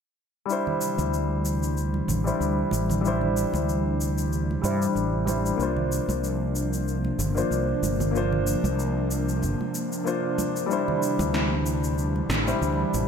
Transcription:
0.46 E3 G3 D4
0.50 C3 D4 E4 C5, shaker
0.67 low conga
0.81 shaker
0.98 D2, high conga, shaker
1.14 shaker
1.45 shaker
1.63 shaker
1.77 shaker
1.94 high conga
2.08 A1, low conga, shaker
2.24 G3 D4 E4 C5, shaker
2.40 D2, shaker
2.71 A1, high conga, shaker
2.90 low conga, shaker
3.01 G3 D4
3.05 E4 C5, shaker
3.21 low conga
3.37 shaker
3.54 D2, high conga, shaker
3.69 shaker
4.01 shaker
4.18 shaker
4.33 shaker
4.51 high conga
4.62 G2 G3 D4 E4 C5, shaker
4.82 shaker
4.95 A1, shaker
5.25 G3 D4 E4 C5, high conga, shaker
5.46 shaker
5.56 C2 F3 A#3 D4
5.60 F4 C5, shaker
5.77 low conga
5.92 shaker
6.08 C2, high conga, shaker
6.24 shaker
6.56 shaker
6.73 shaker
6.88 shaker
7.05 high conga
7.19 G1, low conga, shaker
7.34 A#3 D4 F4 C5, shaker
7.51 C2, shaker
7.83 G1, high conga, shaker
8.00 low conga, shaker
8.11 A#3 D4
8.15 F4 C5, shaker
8.32 low conga
8.47 shaker
8.64 C2, high conga, shaker
8.79 shaker
9.11 shaker
9.29 shaker
9.42 G1, shaker
9.61 high conga
9.75 shaker
9.92 shaker
10.04 A#3 D4 F4 C5, shaker
10.38 high conga, shaker
10.57 shaker
10.66 G3 D4
10.70 E3 G3 E4 C5, shaker
10.88 low conga
11.03 shaker
11.19 D2, high conga, shaker
11.34 snare, shaker
11.66 shaker
11.84 shaker
11.98 shaker
12.16 high conga
12.29 A1, snare, low conga, shaker
12.45 G3 D4 E4 C5, shaker
12.61 D2, shaker
12.94 A1, high conga, shaker

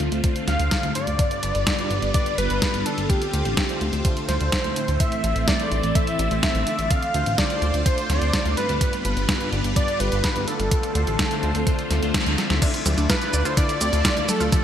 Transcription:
Already playing: D3 A3 C4 D4 F4 C5
0.00 D2, closed hi-hat
0.12 D2, closed hi-hat
0.24 D3 A3 D4 F4 C5, kick, closed hi-hat
0.36 closed hi-hat
0.48 D2 F5, snare, closed hi-hat
0.59 D2 D3 A3 D4 F4 C5, closed hi-hat
0.71 kick, snare, closed hi-hat
0.83 D2, closed hi-hat
0.95 G2 G3 D4 F4 D5, closed hi-hat
1.07 D2, closed hi-hat
1.19 G3 B3 F4, kick, closed hi-hat
1.31 closed hi-hat
1.43 G1 G2 G3 D4 F4 B4, closed hi-hat
1.55 G1, closed hi-hat
1.67 kick, snare, closed hi-hat
1.79 G2 G3 D4 F4 B4, closed hi-hat
1.91 G1, closed hi-hat
2.02 G1, closed hi-hat
2.14 G2 G3 D4 F4 B4 D5, kick, closed hi-hat
2.26 closed hi-hat
2.38 G1 B4, closed hi-hat
2.50 G1 G2 G3 D4 F4 B4, closed hi-hat
2.62 kick, snare, closed hi-hat
2.74 G1, closed hi-hat
2.86 D3 A3 D4 F4 A4 D5, closed hi-hat
2.98 G1, closed hi-hat
3.10 A3 C4 G4, kick, closed hi-hat
3.22 closed hi-hat
3.33 D2 D3 A3 D4 F4 C5, closed hi-hat
3.45 A1, closed hi-hat
3.57 kick, snare, closed hi-hat
3.69 D3 A3 D4 F4 C5, closed hi-hat
3.81 D2, closed hi-hat
3.93 D2, closed hi-hat
4.05 D3 A3 D4 F4 C5, kick, closed hi-hat
4.17 closed hi-hat
4.28 D2 C5, snare, closed hi-hat
4.40 D2 D3 A3 D4 F4 C5, closed hi-hat
4.52 kick, snare, closed hi-hat
4.64 D2, closed hi-hat
4.76 A2 A3 C4 E4 C5, closed hi-hat
4.88 D2, closed hi-hat
5.00 E3 A4 E5, kick, closed hi-hat
5.12 closed hi-hat
5.24 A1 A2 A3 C4 E4 C5, closed hi-hat
5.36 A1, closed hi-hat
5.48 D5, kick, snare, closed hi-hat
5.60 A2 A3 C4 E4 C5, closed hi-hat
5.72 A1, closed hi-hat
5.83 A1, closed hi-hat
5.95 A2 A3 C4 E4 C5 E5, kick, closed hi-hat
6.07 closed hi-hat
6.19 A1, closed hi-hat
6.31 A1 A2 A3 C4 E4 C5, closed hi-hat
6.43 E5, kick, snare, closed hi-hat
6.55 A1, closed hi-hat
6.67 D3 A3 D4 F4 D5, closed hi-hat
6.79 A1, closed hi-hat
6.91 D3 F4 F5, kick, closed hi-hat
7.02 closed hi-hat
7.14 D2 D3 A3 D4 F4 C5, closed hi-hat
7.26 A1, closed hi-hat
7.38 D5, kick, snare, closed hi-hat
7.50 D3 A3 D4 F4 C5, closed hi-hat
7.62 D2, closed hi-hat
7.74 D2, closed hi-hat
7.86 D3 A3 D4 F4 C5, kick, closed hi-hat
7.98 closed hi-hat
8.10 D2 D5, snare, closed hi-hat
8.22 D2 D3 A3 D4 F4 C5, closed hi-hat
8.33 kick, snare, closed hi-hat
8.45 D2, closed hi-hat
8.57 G2 G3 D4 F4 B4 D5, closed hi-hat
8.69 D2, closed hi-hat
8.81 G3 B3 F4, kick, closed hi-hat
8.93 closed hi-hat
9.05 G1 G2 G3 D4 F4 B4, closed hi-hat
9.17 G1, closed hi-hat
9.29 kick, snare, closed hi-hat
9.41 G2 G3 D4 F4 B4, closed hi-hat
9.53 G1, closed hi-hat
9.64 G1, closed hi-hat
9.76 G2 G3 D4 F4 B4 D5, kick, closed hi-hat
9.88 closed hi-hat
10.00 G1 B4, closed hi-hat
10.12 G1 G2 G3 D4 F4 B4, closed hi-hat
10.24 kick, snare, closed hi-hat
10.36 G1, closed hi-hat
10.47 D3 A3 D4 F4 A4 D5, closed hi-hat
10.60 G1, closed hi-hat
10.71 A3 C4 F4, kick, closed hi-hat
10.83 closed hi-hat
10.95 D2 D3 A3 D4 F4 C5, closed hi-hat
11.07 A1, closed hi-hat
11.19 kick, snare, closed hi-hat
11.31 D3 A3 D4 F4 C5, closed hi-hat
11.43 D2, closed hi-hat
11.55 D2, closed hi-hat
11.67 D3 A3 D4 F4 C5, kick, closed hi-hat
11.79 closed hi-hat
11.91 D2, snare, closed hi-hat
12.02 D2 D3 A3 D4 F4 C5, closed hi-hat
12.14 kick, snare, closed hi-hat
12.26 D2, closed hi-hat
12.38 D3 A3 E4 F4 E5, snare, closed hi-hat
12.50 D2, snare, closed hi-hat
12.62 A3 D4, kick, closed hi-hat, crash, cabasa
12.74 closed hi-hat, cabasa
12.86 D2 D3 A3 C4 E4 F4 D5, closed hi-hat, high tom, cabasa
12.98 D2 D4, closed hi-hat, cabasa
13.10 F4 B4, kick, snare, closed hi-hat, cabasa
13.21 D3 A3 E4 F4 D5, closed hi-hat, cabasa
13.33 D2 D5, closed hi-hat, cabasa
13.45 D2 F4 C5, closed hi-hat, cabasa
13.57 D3 A3 D4 E4 F4 D5, kick, closed hi-hat, cabasa
13.69 closed hi-hat, cabasa
13.81 D2 C4, closed hi-hat, cabasa
13.93 D2 D3 A3 D4 E4 F4 D5, closed hi-hat, cabasa
14.05 F4, kick, snare, closed hi-hat, cabasa
14.17 D2, closed hi-hat, cabasa
14.28 A3 F4 G4 A4 D5, closed hi-hat, high tom, cabasa
14.40 D2 F4, closed hi-hat, cabasa
14.52 F3 C4 G4, kick, closed hi-hat, cabasa

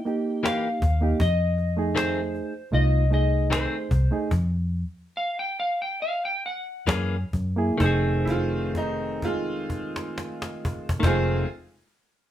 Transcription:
Already playing: G5
0.05 A#3 D#4 G4, cajon slap
0.43 E3 A#3 D#4 G4 F5, cajon slap
0.82 D#2, cajon bass
1.01 A#3 D#4 G4
1.20 F2 D#5, cajon bass
1.58 cajon slap
1.77 A3 D#4 G#4
1.95 D#3 A3 C4 G#4 C5, cajon slap
2.35 cajon slap
2.72 C2 A3 D#4 F4 D#5, cajon slap
3.11 A3 D#4 G#4 D#5, cajon slap
3.50 D#3 A3 C4 G#4 C5, cajon slap
3.91 C2, cajon bass
4.11 A3 D#4 G#4
4.31 F2, cajon bass
5.17 F5
5.39 G5
5.60 F5
5.82 G5
6.02 F5
6.25 G5
6.46 F#5
6.87 F#2 E3 A#3 C#4 G#4, cajon bass, cajon slap
7.33 F#2, cajon bass
7.56 A#3 E4 G#4
7.77 F1 D#3 A3 D#4, cajon bass
7.81 A3 C4 G#4 C5
7.86 G#4
8.25 E4, cajon bass
8.30 F4
8.75 D#4, cajon bass
9.22 G#3 F4, cajon bass
9.70 cajon bass
9.96 cajon slap
10.18 cajon slap
10.42 cajon slap
10.65 cajon bass
10.89 cajon bass
10.99 F1 D#3 A3, cajon bass
11.03 G#3 C4 D#4 F4 G#4 C5, cajon slap
11.08 G#4

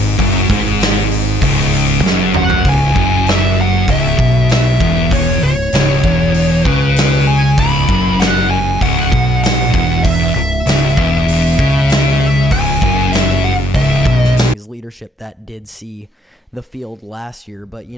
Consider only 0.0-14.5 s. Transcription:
Already playing: G#1 G#2
0.18 F#1 F#2, kick, open hi-hat
0.49 G#1 G#2, kick, open hi-hat
0.80 snare, open hi-hat
1.11 open hi-hat
1.41 C#1 C#2, kick, open hi-hat
1.73 open hi-hat
2.03 F#1 F#2, snare
2.34 F#5, mid tom
2.50 floor tom
2.64 C#1 C#2, kick, open hi-hat
2.69 G#5
2.94 F#1 F#2, kick
3.26 E5, snare, open hi-hat
3.61 F#5
3.88 C#1 C#2 E5, kick, open hi-hat
4.18 B1 B2, kick
4.49 E5, snare, open hi-hat
4.80 E1 E2, kick
5.11 C#5, kick, open hi-hat
5.42 C#1 C#2 C#5
5.72 C#1 C#2, snare, open hi-hat
6.04 E1 E2, kick
6.34 open hi-hat
6.65 C#2 C#3 B4, kick
6.96 snare, open hi-hat
7.27 G#5
7.58 C#1 C#2 B5, kick, open hi-hat
7.89 F#1 F#2, kick
8.19 F#5, snare, open hi-hat
8.50 G#5
8.81 C#1 C#2 F#5, kick, open hi-hat
9.12 B1 B2, kick
9.43 F#5, snare, open hi-hat
9.74 E1 E2, kick
10.03 E5, kick, open hi-hat
10.34 C#1 C#2 E5
10.66 C#1 C#2, snare, open hi-hat
10.97 E1 E2, kick
11.28 open hi-hat
11.59 C#2 C#3, kick
11.90 snare, open hi-hat
12.20 E5
12.51 C#1 C#2 G#5, kick, open hi-hat
12.82 F#1 F#2, kick
13.13 E5, snare, open hi-hat
13.44 F#5
13.75 C#1 C#2 E5, kick, open hi-hat
14.05 B1 B2, kick
14.16 D#5
14.24 snare
14.37 snare, open hi-hat

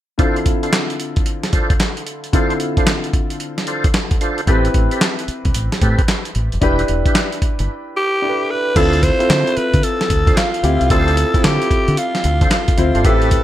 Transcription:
0.18 D3 C4 D4 E4 F4 A4 C5, kick, closed hi-hat
0.36 closed hi-hat
0.46 kick, closed hi-hat
0.63 D4 F4 A4 C5, closed hi-hat
0.73 snare, clap, closed hi-hat
0.90 closed hi-hat
1.00 closed hi-hat
1.16 kick, closed hi-hat
1.26 closed hi-hat
1.43 snare, closed hi-hat
1.53 D4 F4 A4 C5, kick, closed hi-hat
1.70 kick, closed hi-hat
1.80 snare, clap, closed hi-hat
1.97 closed hi-hat
2.07 closed hi-hat
2.24 closed hi-hat
2.33 D3 C4 D4 E4 F4 A4 C5, kick, closed hi-hat
2.50 closed hi-hat
2.60 closed hi-hat
2.77 D4 F4 A4 C5, kick, closed hi-hat
2.87 snare, clap, closed hi-hat
3.04 closed hi-hat
3.13 kick, closed hi-hat
3.30 closed hi-hat
3.40 closed hi-hat
3.58 snare, closed hi-hat
3.67 D4 F4 A4 C5, closed hi-hat
3.84 kick, closed hi-hat
3.94 snare, clap, closed hi-hat
4.11 kick, closed hi-hat
4.21 D4 F4 A4 C5, closed hi-hat
4.38 closed hi-hat
4.47 A1 C4 E4 G4 A4 B4, kick, closed hi-hat
4.65 closed hi-hat
4.74 A1, kick, closed hi-hat
4.91 C4 G4 A4 B4, closed hi-hat
5.01 snare, clap, closed hi-hat
5.19 closed hi-hat
5.28 muted fingered electric bass stroke, closed hi-hat
5.45 C2, kick, closed hi-hat
5.54 A1, closed hi-hat
5.72 snare, closed hi-hat
5.81 A2 C4 G4 A4 B4, kick, closed hi-hat
5.99 kick, closed hi-hat
6.08 snare, clap, closed hi-hat
6.25 closed hi-hat
6.35 A1, closed hi-hat
6.52 F1, closed hi-hat
6.61 E1 D4 E4 G4 B4, kick, closed hi-hat
6.79 closed hi-hat
6.88 E1, closed hi-hat
7.06 D4 E4 G4 B4, kick, closed hi-hat
7.15 snare, clap, closed hi-hat
7.32 closed hi-hat
7.42 muted fingered electric bass stroke, kick, closed hi-hat
7.59 G1, closed hi-hat
7.97 G4
8.22 D4 E4 G4 A4
8.29 B4
8.51 B4
8.75 D2 C4 D4 E4 F4 A4 C5, kick, closed hi-hat, crash
8.93 closed hi-hat
9.03 C5, kick, closed hi-hat
9.19 C4 E4 F4 A4, closed hi-hat
9.30 D3, snare, clap, closed hi-hat
9.47 closed hi-hat
9.57 B4, muted fingered electric bass stroke, closed hi-hat
9.74 D3, kick, closed hi-hat
9.83 A4, closed hi-hat
10.01 snare, closed hi-hat
10.10 D2, kick, closed hi-hat
10.27 D4 F4 A4 C5, kick, closed hi-hat
10.37 F4, snare, clap, closed hi-hat
10.54 closed hi-hat
10.63 D2 C4 E4 F4 G4, closed hi-hat
10.81 C2, closed hi-hat
10.90 D2 C4 D4 E4 F4 A4 C5, kick, closed hi-hat
11.08 closed hi-hat
11.17 closed hi-hat
11.34 C4 E4 F4 A4, kick, closed hi-hat
11.44 D3 G4, snare, clap, closed hi-hat
11.62 closed hi-hat
11.71 muted fingered electric bass stroke, kick, closed hi-hat
11.88 D3, closed hi-hat
11.97 F4, closed hi-hat
12.15 snare, closed hi-hat
12.24 D2, closed hi-hat
12.41 D4 F4 A4 C5, kick, closed hi-hat
12.51 F4, snare, clap, closed hi-hat
12.68 kick, closed hi-hat
12.77 D2 C4 E4 F4 C5, closed hi-hat
12.95 G1 D4 F4 A4 C5, closed hi-hat
13.04 A1 C4 E4 G4 A4 B4, kick, closed hi-hat
13.22 closed hi-hat
13.31 kick, closed hi-hat

